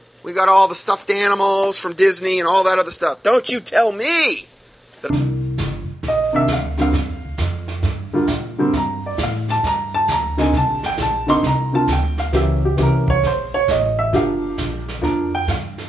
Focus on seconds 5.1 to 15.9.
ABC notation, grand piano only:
X:1
M:4/4
L:1/8
Q:"Swing" 1/4=133
K:Gm
V:1 name="Grand piano"
z4 e =e f f- | f4 z4 | b d f a b a b _a | a g a c' b a g f |
=e G ^A ^c =c ^c _e =e | f3 z2 g f2 |]
V:2 name="Grand piano"
z4 z [C,E,B,D] z [D,G,B,C] | z4 z [D,G,B,F] z [D,G,B,C] | z6 z [D,B,CE] | z3 [D,B,CE] z [D,B,CF] z2 |
[=E,^A,^CG] z [E,A,CG] z4 z | [F,B,DG]3 z [F,B,DB] z3 |]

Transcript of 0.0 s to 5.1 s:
We got all the stuffed animals from Disney and all that other stuff. Don't you tell me that